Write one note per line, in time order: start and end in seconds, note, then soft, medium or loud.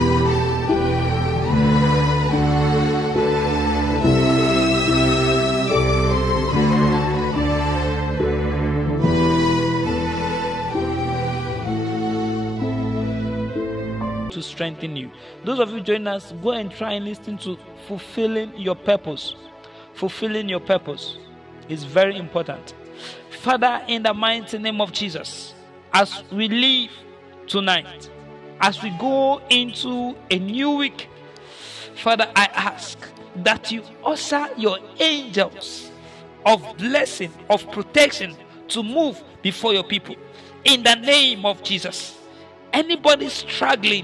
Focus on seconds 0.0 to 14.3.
0.00 0.59 E1 medium
0.00 0.23 E2 medium
0.00 0.59 E2 medium
0.00 1.46 E2 medium
0.00 1.44 E3 medium
0.00 1.17 B3 medium
0.00 2.84 B3 medium
0.00 1.49 E4 medium
0.00 0.68 G4 medium
0.00 1.51 G4 medium
0.00 0.24 B4 medium
0.00 0.25 B5 loud
0.28 0.69 A4 medium
0.28 0.69 A5 medium
0.68 1.41 E1 medium
0.68 1.41 E2 medium
0.68 1.46 E4 medium
0.68 1.48 G4 medium
0.68 1.47 G4 medium
0.68 1.10 B4 medium
0.68 1.51 G5 medium
1.09 1.50 A4 medium
1.33 3.98 D3 medium
1.37 4.00 D4 medium
1.42 4.03 F#4 medium
1.46 3.99 D2 medium
1.46 3.98 A4 medium
1.46 2.32 B4 medium
1.46 2.31 B4 medium
1.51 2.23 D2 medium
1.51 2.23 D3 medium
1.51 2.33 B5 loud
2.32 3.06 D2 medium
2.32 3.06 D3 medium
2.32 3.68 D4 medium
2.32 3.15 F#4 medium
2.32 3.14 A4 medium
2.32 3.15 F#5 medium
3.15 3.94 D2 medium
3.15 3.93 D3 medium
3.15 3.99 F#4 soft
3.15 4.03 A4 medium
3.15 3.99 A4 medium
3.15 3.58 B4 medium
3.15 4.01 A5 loud
3.59 4.02 B4 medium
3.86 6.46 C3 medium
3.90 6.48 E4 medium
3.95 6.51 G4 medium
3.99 6.45 A4 medium
3.99 4.45 A4 medium
3.99 5.66 E5 medium
4.04 4.77 C2 medium
4.04 6.48 C2 medium
4.04 4.78 C3 medium
4.04 5.66 E6 loud
4.46 5.70 G4 medium
4.87 5.60 C2 medium
4.87 5.61 C3 medium
4.87 6.19 E4 soft
5.69 6.42 C2 medium
5.69 6.42 C3 medium
5.69 6.48 G4 medium
5.69 6.52 A4 medium
5.69 6.48 A4 medium
5.69 6.10 D5 medium
5.69 6.10 D6 loud
6.09 6.51 C5 medium
6.09 6.52 C6 loud
6.33 8.97 D3 medium
6.38 9.00 D4 medium
6.43 9.02 F#4 medium
6.47 9.04 A4 medium
6.51 7.25 D2 medium
6.51 9.00 D2 medium
6.51 7.25 D3 medium
6.51 7.33 F#4 medium
6.51 6.72 B4 medium
6.51 6.72 B5 medium
6.71 6.92 C5 medium
6.71 6.93 C6 medium
6.92 7.14 A4 medium
6.92 7.14 A5 medium
7.13 7.34 B4 medium
7.13 7.36 B5 medium
7.33 8.09 D2 medium
7.33 8.09 D3 medium
7.33 8.70 D4 soft
7.33 8.18 A4 medium
7.33 7.77 D5 medium
7.33 8.19 A5 medium
7.77 8.19 C5 medium
8.18 8.93 D2 medium
8.18 8.93 D3 medium
8.18 8.99 F#4 soft
8.18 9.00 A4 medium
8.18 8.61 B4 medium
8.60 9.03 A4 medium
8.85 11.59 E3 medium
8.89 11.62 B3 soft
8.94 11.54 E4 medium
8.98 11.66 G4 soft
8.98 9.82 B4 medium
8.98 9.82 B5 loud
9.03 9.77 E1 medium
9.03 9.77 E2 medium
9.03 11.61 E2 medium
9.03 9.44 G4 medium
9.45 10.74 B4 medium
9.86 10.63 E1 medium
9.86 10.63 E2 medium
9.86 11.28 B3 soft
9.86 10.74 A4 medium
9.86 10.73 A5 medium
10.72 11.54 E1 medium
10.72 11.54 E2 medium
10.72 11.18 C4 medium
10.72 11.61 E4 soft
10.72 11.64 G4 medium
10.72 11.61 G4 soft
10.72 11.64 G5 medium
11.18 11.65 B4 soft
11.47 14.30 A2 soft
11.51 14.30 C4 soft
11.56 14.30 E4 soft
11.60 12.59 F#4 medium
11.60 14.30 A4 soft
11.65 12.49 A1 medium
11.65 12.49 A2 medium
11.65 14.30 A2 soft
11.65 12.50 A4 medium
11.65 12.58 F#5 medium
12.60 13.43 A1 soft
12.60 13.43 A2 medium
12.60 14.10 C4 soft
12.60 13.54 E4 soft
12.60 13.04 A4 medium
12.60 13.54 E5 medium
13.07 13.53 B4 medium
13.54 14.30 A1 soft
13.54 14.30 A2 soft
13.54 14.30 E4 soft
13.54 14.30 A4 soft
13.54 14.00 C5 medium
13.99 14.30 D5 soft
13.99 14.30 C6 medium
14.27 14.30 E3 soft